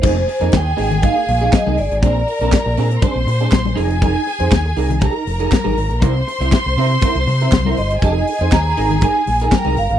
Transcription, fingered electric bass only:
\new Staff \with { instrumentName = "Fingered electric bass" } { \clef bass \time 4/4 \key f \dorian \tempo 4 = 120 f,,8 r16 f,16 ees,8 aes,,8. r16 bes,,8 r16 c,16 g,,16 aes,,16 | bes,,8 r16 bes,,16 r16 bes,,16 bes,8 r16 bes,,16 bes,8 bes,,8 f,,8~ | f,,8 r16 f,16 ees,8 c,8. r16 f,,8 r16 aes,,16 aes,,16 bes,,16 | c,8 r16 c,16 r16 c,16 c8 r16 c,16 c8 c,8 g,,8 |
f,,8 r16 f,16 ees,8 aes,,8. r16 bes,,8 r16 c,16 g,,16 aes,,16 | }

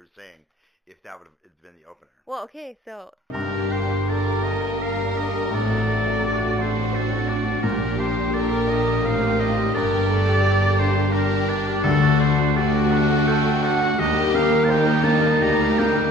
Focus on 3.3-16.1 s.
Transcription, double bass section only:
\new Staff \with { instrumentName = "Double bass section" } { \clef bass \time 3/4 \key g \minor \tempo 4 = 84 g,,2. | a,,2. | bes,,2 a,,4 | g,,2. |
d,2. | ees,2 d,4 | }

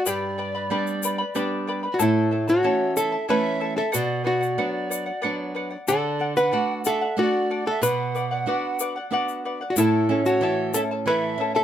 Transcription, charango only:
\new Staff \with { instrumentName = "Charango" } { \time 3/4 \key a \mixolydian \tempo 4 = 93 <g' b' d'' g'' b''>8 <b' d'' g'' b''>16 <b' d'' b''>16 <g' b' d'' g'' b''>8 <b' d'' g'' b''>16 <b' d'' b''>16 <g' b' d'' g'' b''>8 <b' d'' g'' b''>16 <b' d'' b''>16 | <e' a' cis'' e'' a''>8 <e' a' e'' a''>16 <e' a' a''>16 <e' a' cis'' e'' a''>8 <e' a' e'' a''>16 <e' a' a''>16 <e' a' cis'' e'' a''>8 <e' a' e'' a''>16 <e' a' a''>16 | <b' d'' fis''>8 <b' d'' fis''>16 <d'' fis''>16 <b' d'' fis''>8 <b' d'' fis''>16 <d'' fis''>16 <b' d'' fis''>8 <b' d'' fis''>16 <d'' fis''>16 | <a' d'' fis''>8 <a' d'' fis''>16 <d'' fis''>16 <a' d'' fis''>8 <a' d'' fis''>16 <d'' fis''>16 <a' d'' fis''>8 <a' d'' fis''>16 <d'' fis''>16 |
<b' d'' fis''>8 <b' d'' fis''>16 <d'' fis''>16 <b' d'' fis''>8 <b' d'' fis''>16 <d'' fis''>16 <b' d'' fis''>8 <b' d'' fis''>16 <d'' fis''>16 | <e' a' cis'' e'' a''>8 <e' a' e'' a''>16 <e' a' a''>16 <e' a' cis'' e'' a''>8 <e' a' e'' a''>16 <e' a' a''>16 <e' a' cis'' e'' a''>8 <e' a' e'' a''>16 <e' a' a''>16 | }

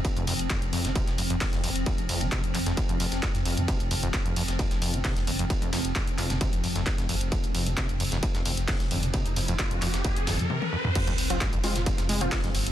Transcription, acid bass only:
\new Staff \with { instrumentName = "Acid bass" } { \clef bass \time 4/4 \key c \phrygian \tempo 4 = 132 ees,16 f,16 f,16 r16 f,16 r16 f,16 ees16 c16 r16 f,16 f,16 ees,16 f,16 f,16 r16 | f,16 r16 f,16 ees16 c16 r16 f,16 f,16 ees,16 f,16 f,16 r16 f,16 r16 f,16 ees16 | c16 r16 f,16 f,16 ees,16 f,16 f,16 r16 f,16 r16 f,16 ees16 c16 r16 f,16 f,16 | ees,16 f,16 f,16 r16 f,16 r16 f,16 ees16 c16 r16 f,16 f,16 ees,16 f,16 f,16 r16 |
f,16 r16 f,16 ees16 c16 r16 f,16 f,16 ees,16 f,16 f,16 r16 f,16 r16 f,16 ees16 | c16 r16 f,16 f,16 ees,16 f,16 f,16 r16 f,16 r16 f,16 ees16 c16 r16 f,16 f,16 | f,16 f,16 r8 aes,16 f,16 aes16 f,16 f,16 r16 aes16 f,16 f,16 f,16 r8 | }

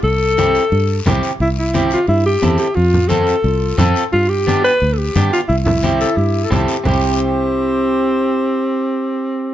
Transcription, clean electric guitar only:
\new Staff \with { instrumentName = "Clean electric guitar" } { \time 4/4 \key c \major \tempo 4 = 176 r4 <c' e' g'>8 r4. <c' e' g'>8 r8 | r4 <c' e' g'>8 r4. <c' e' a'>8 r8 | r4 <c' f' a'>8 r4. <c' f' a'>8 r8 | r4 <b d' g'>8 r4. <b d' g'>8 r8 |
r4 <c' e' g'>8 r4. <c' e' a'>8 r8 | <c' e' g'>1~ | <c' e' g'>1 | }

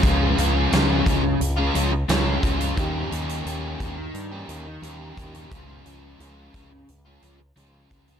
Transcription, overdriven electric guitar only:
\new Staff \with { instrumentName = "Overdriven electric guitar" } { \time 4/4 \key des \lydian \tempo 4 = 88 <des f aes des' f'>8 <f aes des' f'>8 <des f aes des' f'>8 <f aes des' f'>8. <aes des' f'>16 <f aes des' f'>8 <des f aes des' f'>8 <f aes des' f'>16 <aes des' f'>16 | <ees bes des' g'>8 <ees bes des' g'>8 <ees bes des' g'>8 <ees bes des' g'>8. <bes des' g'>16 <ees bes des' g'>8 <ees bes des' g'>8 <ees bes des' g'>16 <bes des' g'>16 | <des f aes des' f'>8 <f aes des' f'>8 <des f aes des' f'>8 <f aes des' f'>8. <aes des' f'>16 <f aes des' f'>8 <des f aes des' f'>8 <f aes des' f'>16 <aes des' f'>16 | }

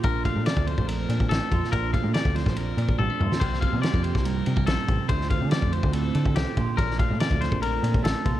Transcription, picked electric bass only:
\new Staff \with { instrumentName = "Picked electric bass" } { \clef bass \time 4/4 \key bes \lydian \tempo 4 = 142 bes,,8. bes,16 r16 d,8 bes,,8. bes,8 a,,16 r16 f,16 r16 | bes,,8. bes,16 r16 d,8 bes,,8. bes,8 a,,16 r16 g,16 r16 | c,8. c16 r16 f,8 c,8. c8 bes,,16 r16 a,,16 r16 | d,8. d16 r16 f,8 d,8. d8 c,16 r16 bes,,16 r16 |
bes,,8. bes,16 r16 d,8 bes,,8. bes,8 a,,16 r16 c,16 r16 | }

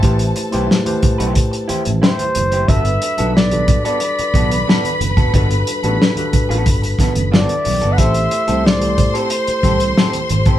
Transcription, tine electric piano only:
\new Staff \with { instrumentName = "Tine electric piano" } { \time 4/4 \key a \dorian \tempo 4 = 90 <a e' g' b' c''>8. <a e' g' b' c''>8 <a e' g' b' c''>4.~ <a e' g' b' c''>16 r4 | <g d' fis' a' b'>8. <g d' fis' a' b'>8 <g d' fis' a' b'>4.~ <g d' fis' a' b'>16 r4 | <g d' fis' a' b'>8. <g d' fis' a' b'>8 <g d' fis' a' b'>4.~ <g d' fis' a' b'>16 r4 | <a e' g' a' c''>8. <a e' g' a' c''>8 <a e' g' a' c''>4.~ <a e' g' a' c''>16 r4 | }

